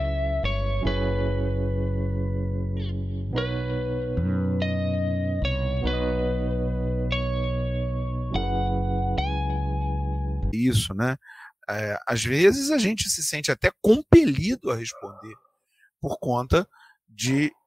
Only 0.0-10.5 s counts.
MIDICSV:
0, 0, Header, 1, 4, 480
1, 0, Start_track
1, 0, Key_signature, 5, "major"
1, 0, Tempo, 833333
1, 480, Time_signature, 6, 3, 24, 8
1, 6062, End_track
2, 0, Start_track
2, 0, Title_t, "Lead electric guitar"
2, 0, Program_c, 0, 29
2, 0, Note_on_c, 0, 76, 100
2, 258, Note_off_c, 0, 76, 0
2, 261, Note_on_c, 0, 73, 77
2, 474, Note_off_c, 0, 73, 0
2, 500, Note_on_c, 0, 71, 70
2, 1667, Note_off_c, 0, 71, 0
2, 1946, Note_on_c, 0, 71, 67
2, 2660, Note_on_c, 0, 75, 74
2, 2674, Note_off_c, 0, 71, 0
2, 3136, Note_off_c, 0, 75, 0
2, 3138, Note_on_c, 0, 73, 66
2, 3376, Note_off_c, 0, 73, 0
2, 3382, Note_on_c, 0, 71, 75
2, 4102, Note_on_c, 0, 73, 82
2, 4112, Note_off_c, 0, 71, 0
2, 4813, Note_on_c, 0, 78, 90
2, 4832, Note_off_c, 0, 73, 0
2, 5287, Note_off_c, 0, 78, 0
2, 5290, Note_on_c, 0, 80, 82
2, 6062, Note_off_c, 0, 80, 0
2, 6062, End_track
3, 0, Start_track
3, 0, Title_t, "Tine electric piano"
3, 0, Program_c, 1, 4
3, 0, Control_c, 1, 64, 127
3, 0, Note_on_c, 1, 54, 53
3, 0, Note_on_c, 1, 61, 50
3, 0, Note_on_c, 1, 64, 52
3, 0, Note_on_c, 1, 68, 52
3, 0, Note_on_c, 1, 71, 67
3, 451, Note_off_c, 1, 54, 0
3, 456, Note_off_c, 1, 61, 0
3, 461, Note_off_c, 1, 64, 0
3, 465, Note_off_c, 1, 68, 0
3, 468, Note_on_c, 1, 54, 59
3, 470, Note_off_c, 1, 71, 0
3, 477, Note_on_c, 1, 61, 60
3, 485, Note_on_c, 1, 64, 54
3, 495, Note_on_c, 1, 68, 55
3, 502, Note_on_c, 1, 73, 67
3, 1891, Note_off_c, 1, 54, 0
3, 1895, Note_off_c, 1, 61, 0
3, 1899, Note_off_c, 1, 64, 0
3, 1904, Note_off_c, 1, 68, 0
3, 1908, Note_off_c, 1, 73, 0
3, 1908, Note_on_c, 1, 47, 57
3, 1917, Note_on_c, 1, 59, 54
3, 1926, Control_c, 1, 64, 0
3, 1928, Note_on_c, 1, 63, 56
3, 1935, Note_on_c, 1, 71, 57
3, 1943, Note_on_c, 1, 73, 69
3, 2029, Control_c, 1, 64, 127
3, 3331, Note_off_c, 1, 47, 0
3, 3335, Note_off_c, 1, 59, 0
3, 3341, Note_off_c, 1, 63, 0
3, 3344, Note_off_c, 1, 71, 0
3, 3346, Note_on_c, 1, 47, 61
3, 3348, Note_off_c, 1, 73, 0
3, 3354, Note_on_c, 1, 59, 58
3, 3364, Note_on_c, 1, 63, 50
3, 3373, Note_on_c, 1, 71, 53
3, 3384, Note_on_c, 1, 73, 57
3, 3409, Note_off_c, 1, 73, 0
3, 3419, Note_on_c, 1, 75, 68
3, 4770, Note_off_c, 1, 47, 0
3, 4774, Note_off_c, 1, 59, 0
3, 4779, Note_off_c, 1, 63, 0
3, 4783, Note_off_c, 1, 71, 0
3, 4786, Note_on_c, 1, 54, 61
3, 4795, Note_on_c, 1, 61, 51
3, 4803, Note_on_c, 1, 64, 58
3, 4806, Note_off_c, 1, 75, 0
3, 4808, Control_c, 1, 64, 0
3, 4813, Note_on_c, 1, 68, 55
3, 4818, Note_on_c, 1, 70, 49
3, 4846, Note_off_c, 1, 70, 0
3, 4858, Note_on_c, 1, 71, 66
3, 4917, Control_c, 1, 64, 127
3, 6062, Note_off_c, 1, 54, 0
3, 6062, Note_off_c, 1, 61, 0
3, 6062, Note_off_c, 1, 64, 0
3, 6062, Note_off_c, 1, 68, 0
3, 6062, Note_off_c, 1, 71, 0
3, 6062, End_track
4, 0, Start_track
4, 0, Title_t, "Fretless electric bass"
4, 0, Program_c, 2, 35
4, 0, Note_on_c, 2, 37, 74
4, 220, Note_off_c, 2, 37, 0
4, 248, Note_on_c, 2, 31, 73
4, 461, Note_off_c, 2, 31, 0
4, 488, Note_on_c, 2, 30, 82
4, 1923, Note_off_c, 2, 30, 0
4, 1923, Note_on_c, 2, 35, 82
4, 2402, Note_on_c, 2, 42, 75
4, 2411, Note_off_c, 2, 35, 0
4, 3098, Note_off_c, 2, 42, 0
4, 3121, Note_on_c, 2, 36, 82
4, 3337, Note_off_c, 2, 36, 0
4, 3363, Note_on_c, 2, 35, 82
4, 4778, Note_off_c, 2, 35, 0
4, 4807, Note_on_c, 2, 30, 81
4, 5260, Note_off_c, 2, 30, 0
4, 5285, Note_on_c, 2, 37, 67
4, 5979, Note_off_c, 2, 37, 0
4, 6005, Note_on_c, 2, 31, 74
4, 6062, Note_off_c, 2, 31, 0
4, 6062, End_track
0, 0, End_of_file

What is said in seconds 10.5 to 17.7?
isso, né? É, às vezes a gente se sente até compelido a responder por conta de